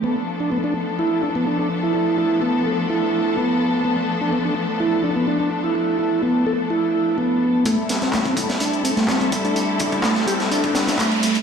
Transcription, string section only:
\new Staff \with { instrumentName = "String section" } { \time 4/4 \key a \minor \tempo 4 = 126 <f a b d' a'>1~ | <f a b d' a'>1~ | <f a b d' a'>1~ | <f a b d' a'>1 |
<g a c' e' a'>1~ | <g a c' e' a'>1 | }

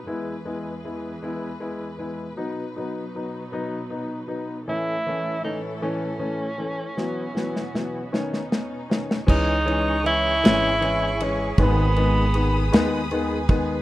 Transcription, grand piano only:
\new Staff \with { instrumentName = "Grand piano" } { \time 6/8 \key b \mixolydian \tempo 4. = 52 <gis b e'>8 <gis b e'>8 <gis b e'>8 <gis b e'>8 <gis b e'>8 <gis b e'>8 | <fis b dis'>8 <fis b dis'>8 <fis b dis'>8 <fis b dis'>8 <b dis'>8 <fis b dis'>8 | <e a cis'>8 <e a cis'>8 <e a cis'>8 <e a cis'>8 <e a cis'>8 <e a cis'>8 | <e fis b>8 <e fis b>8 <e fis b>8 <dis b cis'>8 <b cis'>8 <dis b cis'>8 |
<e gis cis'>8 <e gis cis'>8 <e gis cis'>8 <e gis cis'>8 <e gis cis'>8 <e gis cis'>8 | <dis gis b>8 <dis gis b>8 <dis gis b>8 <dis gis b>8 <dis gis b>8 <dis gis b>8 | }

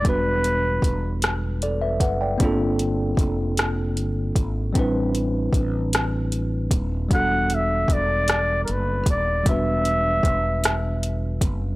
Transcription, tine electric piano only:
\new Staff \with { instrumentName = "Tine electric piano" } { \time 6/8 \key e \minor \tempo 4. = 51 << { r2 <a' d''>16 <b' e''>16 <b' fis''>16 <d'' g''>16~ | <d'' g''>16 r2 r8. | r2. | r2. |
r2. | } \\ { <g b d' fis' b'>2. | <bes c' d' f' a'>2. | <g c' d' e' b'>2. | <g b d' fis' a'>2. |
<g b d' fis' b'>2. | } >> }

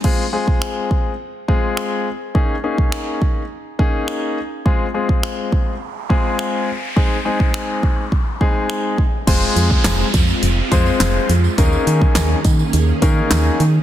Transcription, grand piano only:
\new Staff \with { instrumentName = "Grand piano" } { \time 4/4 \key f \minor \tempo 4 = 104 <aes c' f' aes'>8 <aes c' f' aes'>4. r8 <aes c' f' aes'>4 r8 | <bes des' ees' aes'>8 <bes des' ees' aes'>4. r8 <bes des' ees' aes'>4 r8 | <aes c' f' aes'>8 <aes c' f' aes'>4. r8 <aes c' f' aes'>4 r8 | <aes c' ees' aes'>8 <aes c' ees' aes'>4. r8 <aes c' ees' aes'>4 r8 |
<aes c' f' aes' c''>4. r4 <aes c' f' aes' c''>4 r8 | <bes des' ees' aes' bes'>4. r4 <bes des' ees' aes' bes'>4 r8 | }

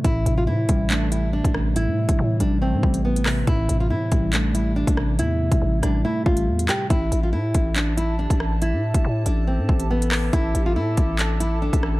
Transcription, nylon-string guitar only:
\new Staff \with { instrumentName = "Nylon-string guitar" } { \time 4/4 \key a \minor \tempo 4 = 140 e'8. f'16 e'4 d'8 e'8 d'4 | e'4. d'8 c'4 b4 | e'8. f'16 e'4 d'8 e'8 d'4 | e'4. d'8 e'8 f'4 g'8 |
e'8. f'16 e'4 d'8 e'8 d'4 | e'4. d'8 c'4 b4 | e'8. f'16 e'4 d'8 e'8 d'4 | }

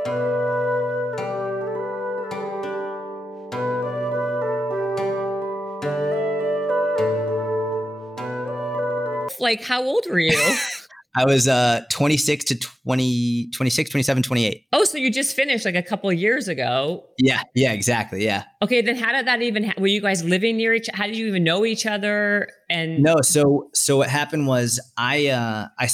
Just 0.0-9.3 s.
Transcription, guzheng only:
\new Staff \with { instrumentName = "Guzheng" } { \clef bass \time 2/4 \tempo 4 = 104 b,2 | g2 | g8 d'4. | b,2~ |
b,8 g4. | d2 | a,2 | b,2 | }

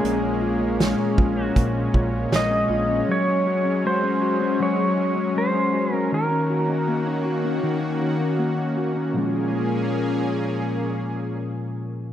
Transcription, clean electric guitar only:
\new Staff \with { instrumentName = "Clean electric guitar" } { \time 4/4 \key bes \minor \tempo 4 = 79 <bes, aes des' f'>16 des'16 f'16 des'16 aes16 des'16 f'16 des'16 bes,16 des'16 f'16 des'16 aes16 des'16 f'16 des'16 | ges16 des'16 ges'16 des'16 aes16 des'16 ges'16 des'16 ges16 des'16 ges'16 des'16 aes16 des'16 ges'16 des'16 | ees16 des'16 ges'16 des'16 bes16 des'16 ges'16 des'16 ees16 des'16 ges'16 des'16 bes16 des'16 ges'16 des'16 | <bes, f aes des' f'>1 | }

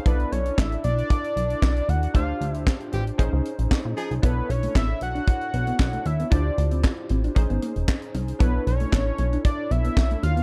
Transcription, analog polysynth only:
\new Staff \with { instrumentName = "Analog polysynth" } { \time 4/4 \key b \dorian \tempo 4 = 115 << { <bis' eis''>16 r2. r8. | r1 | r1 | r1 |
r1 | } \\ { <d' e' a' d''>1 | <d' f' g' c''>2 <cis' dis' gis' bis'>2 | <d' e' a' cis''>1 | <e' f' g' c''>2 <cis' dis' gis' bis'>2 |
<d' e' a' cis''>1 | } >> }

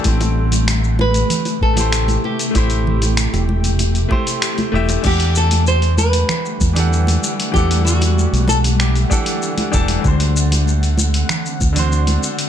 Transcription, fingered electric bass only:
\new Staff \with { instrumentName = "Fingered electric bass" } { \clef bass \time 4/4 \key e \minor \tempo 4 = 96 a,,2 r8 a,,4 r8 | a,,4~ a,,16 e,,4~ e,,16 r4 e,,16 r16 | e,2 r8 e,4 r8 | e,4~ e,16 b,,4~ b,,16 r4 e,,16 r16 |
d,2 r8 d,4 r8 | }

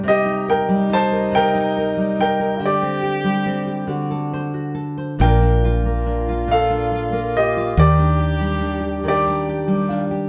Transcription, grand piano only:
\new Staff \with { instrumentName = "Grand piano" } { \time 6/8 \key d \phrygian \tempo 4. = 47 << { ees''8 g''8 a''8 g''4 g''8 | d''2~ d''8 r8 | g''4. f''4 ees''8 | d''4. d''4 r8 | } \\ { g'8 bes'8 c''8 bes'4 bes'8 | g'4. r4. | bes'4. a'4 g'8 | g'4. g'4 r8 | } >> }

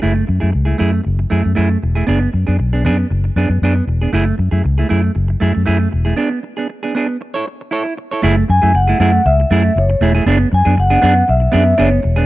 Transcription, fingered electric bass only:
\new Staff \with { instrumentName = "Fingered electric bass" } { \clef bass \time 4/4 \key fis \minor \tempo 4 = 117 fis,,8 fis,16 fis,16 cis,8 fis,8 fis,,8 fis,16 fis,16 fis,8 e,,8 | fis,,8 fis,16 fis,16 b,,8 fis,8 fis,,8 fis,16 fis,16 fis,8 e,,8 | fis,,8 fis,16 fis,16 cis,8 fis,8 fis,,8 fis,16 fis,16 fis,8 e,,8 | r1 |
fis,,8 fis,16 fis,16 fis,,8 fis,8 cis,8 fis,8 fis,,8 e,,8 | fis,,8 fis,16 fis,16 fis,,8 fis,8 b,,8 fis,8 fis,,8 e,,8 | }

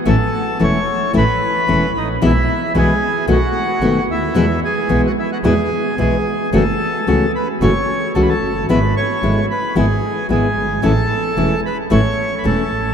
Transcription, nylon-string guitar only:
\new Staff \with { instrumentName = "Nylon-string guitar" } { \time 4/4 \key e \major \tempo 4 = 111 <e a cis' e'>8 r8 <e a cis' e'>8 r8 <e a cis' e'>8 r8 <e a cis' e'>8 r8 | <b, e gis b e'>8 r8 <b, e gis b e'>8 r8 <b, dis a b fis'>8 r8 <b, dis a b fis'>8 r8 | <b, e gis b e'>8 r8 <b, e gis b e'>8 r8 <b, e gis b e'>8 r8 <b, e gis b e'>8 r8 | <cis e a cis' fis'>8 r8 <cis e a cis' fis'>8 r8 <cis e a cis' fis'>8 r8 <cis e a cis' fis'>8 r8 |
<gis b e'>8 r8 <gis b e'>8 r8 <gis b e'>8 r8 <gis b e'>8 r8 | <e a cis' e'>8 r8 <e a cis' e'>8 r8 <e a cis' e'>8 r8 <e a cis' e'>8 r8 | }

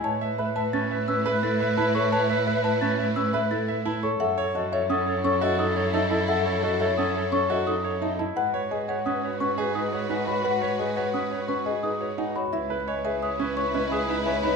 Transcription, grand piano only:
\new Staff \with { instrumentName = "Grand piano" } { \time 6/4 \key cis \minor \tempo 4 = 173 cis''8 e''8 b'8 e''8 cis'8 e''8 cis'8 b'8 e'8 e''8 e'8 a'8 | cis''8 e''8 b'8 e''8 cis'8 e''8 cis'8 b'8 e'8 e''8 e'8 a'8 | a'8 cis''8 fis'8 cis''8 cis'8 cis''8 cis'8 fis'8 dis'8 cis''8 dis'8 e'8 | a'8 cis''8 fis'8 cis''8 cis'8 cis''8 cis'8 fis'8 dis'8 cis''8 dis'8 e'8 |
b'8 cis''8 gis'8 cis''8 cis'8 cis''8 cis'8 gis'8 dis'8 cis''8 dis'8 fis'8 | b'8 cis''8 gis'8 cis''8 cis'8 cis''8 cis'8 gis'8 dis'8 cis''8 dis'8 fis'8 | e'8 b'8 cis''8 gis'8 cis''8 cis'8 cis''8 cis'8 gis'8 dis'8 cis''8 dis'8 | }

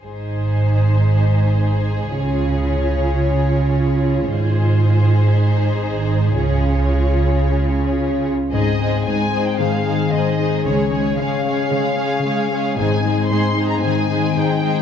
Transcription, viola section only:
\new Staff \with { instrumentName = "Viola section" } { \time 4/4 \key aes \major \tempo 4 = 113 ees'1 | f'1~ | f'2 ees'2 | f'2.~ f'8 r8 |
<aes ees'>8 <aes ees'>8 <aes ees'>8 <aes ees'>8 <aes ees'>8 <aes ees'>8 <aes ees'>8 <aes ees'>8 | <aes des'>8 <aes des'>8 <aes des'>8 <aes des'>8 <aes des'>8 <aes des'>8 <aes des'>8 <aes des'>8 | <aes ees'>8 <aes ees'>8 <aes ees'>8 <aes ees'>8 <aes ees'>8 <aes ees'>8 <aes ees'>8 <aes ees'>8 | }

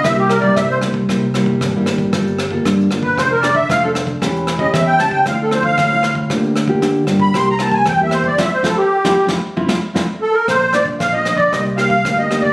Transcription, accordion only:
\new Staff \with { instrumentName = "Accordion" } { \time 4/4 \key f \major \tempo 4 = 115 e''16 g'16 bes'16 d''16 e''16 c''16 r2 r8 | r4. r16 b'16 c''16 bes'16 d''16 e''16 f''16 a'16 r8 | r8. ees''16 e''16 g''16 a''16 g''16 f''16 a'16 c''16 f''4 r16 | r4. r16 b''16 c'''16 bes''16 a''16 aes''16 g''16 e''16 c''16 d''16 |
e''16 c''16 a'16 g'4 r4. r16 a'16 bes'16 | \key bes \major c''8 d''8 f''16 ees''8 d''16 ees''8 f''8. ees''8 d''16 | }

